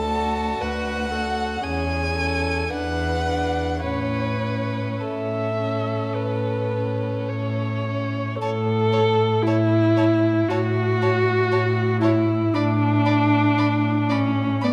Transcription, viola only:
Already playing: A4
0.60 B4
1.11 A4
1.63 G#4
2.15 A4
2.70 B4
3.83 C#5
5.01 E5
6.15 B4
7.29 C#5
8.39 A4
9.43 E4
10.48 F#4
12.02 E4
12.54 D4
14.11 C#4
14.63 B3

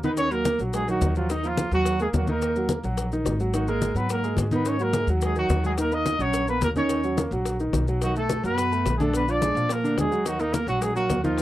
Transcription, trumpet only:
0.04 B4
0.18 C#5
0.31 A#4
0.75 G#4
0.90 F#4
1.17 F4
1.31 D#4
1.47 F4
1.74 F#4
2.02 G#4
2.16 F#4
2.31 A#4
3.54 F#4
3.68 A#4
3.97 B4
4.12 A#4
4.55 B4
4.68 C#5
4.82 A#4
5.24 G#4
5.39 F#4
5.66 G#4
5.81 A#4
5.94 D#5
6.21 C#5
6.49 B4
6.64 A#4
6.78 C#5
8.03 F#4
8.17 A4
8.46 B4
8.97 G#4
9.02 A4
9.16 B4
9.30 D5
9.72 A#4
9.99 G#4
10.27 F#4
10.40 D#4
10.54 A#4
10.69 F#4
10.82 G#4
10.96 F#4
11.24 F4

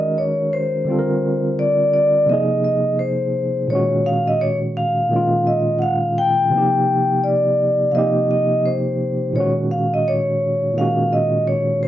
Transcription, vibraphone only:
Already playing: D#5
0.18 C#5
0.53 C5
1.59 D5
1.93 D5
2.29 D#5
2.64 D#5
2.99 C5
3.70 C#5
4.06 F5
4.28 D#5
4.41 C#5
4.77 F5
5.47 D#5
5.79 F5 F#5
6.18 G5
7.24 D5
7.92 D#5 F5
8.31 D#5
8.66 C5
9.36 C#5
9.71 F5
9.94 D#5
10.08 C#5
10.78 F5
11.13 D#5
11.47 C#5
11.83 C5

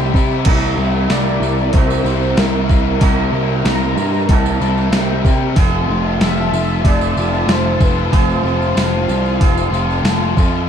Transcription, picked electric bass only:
Already playing: C2
0.15 C3
0.46 C2
0.77 C2
1.10 C2
1.41 C2
1.74 C2
2.04 C2
2.38 C2
2.70 C2
3.01 C2
3.32 C2
3.65 C2
3.97 G2
4.29 C2
4.61 C2
4.92 C2
5.25 C3
5.56 F1
5.88 F1
6.20 F1
6.52 F1
6.84 F1
7.17 F1
7.47 F1
7.80 F1
8.13 F1
8.44 F1
8.77 F1
9.08 C2
9.41 F1
9.71 F1
10.04 F1
10.37 F2

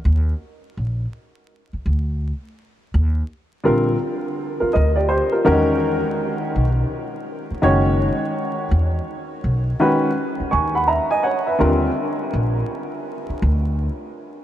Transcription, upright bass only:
0.05 D#2
0.77 A#1
1.73 muted upright bass stroke
1.86 D2
2.94 D#2
3.67 A#1
4.62 muted upright bass stroke
4.75 D2
5.47 E2
6.56 B1
7.51 muted upright bass stroke
7.63 F#1
8.71 E2
9.44 B1
10.40 muted upright bass stroke
10.53 D#2
11.61 D#2
12.34 A#1
13.29 muted upright bass stroke
13.42 D2

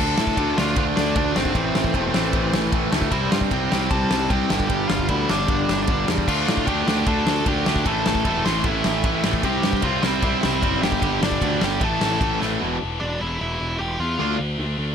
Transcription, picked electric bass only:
0.00 D2
0.20 A2
0.38 D2
0.58 D2
0.77 D2
0.97 D2
1.16 D2
1.36 G#1
1.55 A1
1.75 A1
1.95 E1
2.15 A1
2.33 A1
2.53 A1
2.73 A1
2.93 D2
3.12 C2
3.32 G2
3.52 C2
3.72 C2
3.91 C2
4.11 C2
4.30 C2
4.51 G1
4.70 G1
4.91 G1
5.09 D2
5.30 G1
5.48 G1
5.70 G1
5.88 G1
6.08 E2
6.28 D2
6.49 A2
6.67 D2
6.87 D2
7.07 D2
7.26 D2
7.47 D2
7.68 D2
7.86 A1
8.07 A1
8.25 E1
8.46 A1
8.64 A1
8.86 A1
9.05 A1
9.25 A1
9.44 C2
9.64 G2
9.83 C2
10.03 C2
10.23 C2
10.45 C2
10.63 F#1
10.82 G1
11.03 G1
11.22 G1
11.42 D2
11.62 G1
11.82 A1
12.02 A1
12.21 A1
12.41 A1
12.62 E1
12.83 E1
13.02 E1
13.21 E1
13.41 E1
13.61 E1
13.80 E1
14.00 E2
14.20 D2
14.40 D2
14.59 D2
14.78 D2

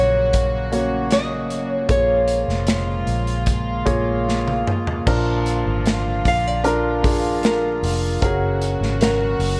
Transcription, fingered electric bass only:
Already playing: A#1
1.50 G#1
1.89 A#1
2.48 F1
3.07 A#1
3.86 A#1
5.07 A#1
5.66 G#1
6.25 A#1
7.83 F1
8.22 F#1
8.81 G#1
9.39 F#1

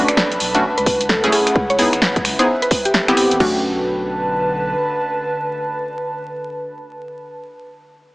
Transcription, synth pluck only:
0.08 D5
0.78 B4
1.09 A4
1.32 G#4
1.70 C#5
2.39 C5
2.62 B4
2.86 G4
3.17 G4
3.40 F#4

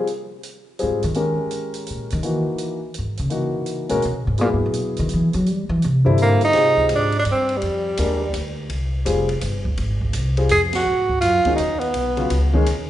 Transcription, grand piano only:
0.79 G3 C4 F4 G#4
1.15 G#3 C#4 G4 A#4
2.23 E3 A#3 D#4 F#4
3.30 E3 A#3 D#4 F#4
3.89 G#3 C#4 F#4 A#4
4.38 F#3 B3 E4 G#4
6.05 D3 G3 C4 E4
6.54 C4 F4 G4 G#4
7.99 G#3 D4 G4 A#4
9.05 G3 C4 F4 G#4
10.37 G3 C4 F4 G#4
11.46 D#3 G#3 C#4 F#4
12.17 C#3 F#3 B3 F4
12.54 D#3 G#3 C#4 G#4

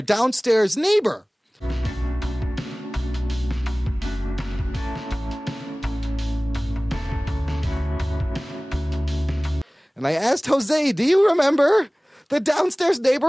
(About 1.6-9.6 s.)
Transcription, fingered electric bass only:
Already playing: B1
2.22 B1
2.95 B1
3.87 F#1
5.11 A1
5.83 A1
6.91 E1
7.27 D2
7.99 D2
8.72 D2

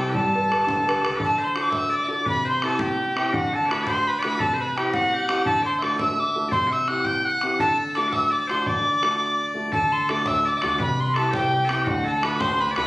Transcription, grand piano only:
Already playing: C4 E4
0.00 G4
0.15 G3
0.34 G4 B4
0.50 G4 A4 B4
0.67 D3
0.86 G4 A4 B4
1.02 G4 A4 B4
1.20 D3
1.55 D4 F#4 A4
2.08 D4 F#4 A4
2.26 C3
2.63 C4 E4 G4
3.16 C4 E4 G4
3.33 D3
3.70 A3 D4 F#4
4.24 A3 D4 F#4
4.41 C3
4.77 C4 E4 G4
5.29 C4 E4 G4
5.45 D3
5.82 A3 D4 F#4
6.35 A3 D4 F#4
6.53 C3
6.89 C4 E4 G4
7.43 C4 E4 G4
7.60 D3
7.96 A3 D4 F#4
8.50 A3 D4 F#4
8.66 D3
9.02 A3 D4 F#4
9.54 A3 D4 F#4
9.73 D3
10.09 A3 D4 F#4
10.63 A3 D4 F#4
10.80 C3
11.16 C4 E4 G4
11.70 C4 E4 G4
11.88 D3
12.23 A3 D4 F#4
12.77 A3 D4 F#4

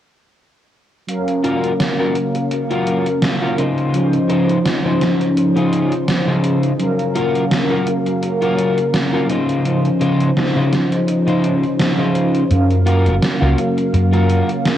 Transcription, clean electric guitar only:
1.44 F4 F#4 A#4
1.99 F4 F#4 A#4
2.35 muted clean electric guitar stroke
2.51 muted clean electric guitar stroke
2.70 F4 F#4 A#4
3.42 F4 F#4 A#4
3.58 C#3 D#4 F4 C5
4.29 C#3 D#4 F4 C5
4.84 C#3 D#4 F4 C5
5.20 muted clean electric guitar stroke
5.37 muted clean electric guitar stroke
5.56 C#3 D#4 F4 G#4
6.27 C#3 D#4 F4 C5
7.15 F4 F#4 A#4
7.70 F4 F#4 A#4
8.06 muted clean electric guitar stroke
8.22 muted clean electric guitar stroke
8.42 F4 F#4 A#4
9.13 F4 F#4 A#4
9.29 C#3 D#4 F4 C5
10.00 C#3 D#4 F4 C5
10.55 C#3 D#4 F4 C5
10.91 muted clean electric guitar stroke
11.07 muted clean electric guitar stroke
11.27 C#3 D#4 F4 C5
11.98 C#3 D#4 F4 C5
12.86 F4 F#4 A#4
13.41 F4 F#4 A#4
13.77 muted clean electric guitar stroke
13.93 muted clean electric guitar stroke
14.12 F4 F#4 A#4

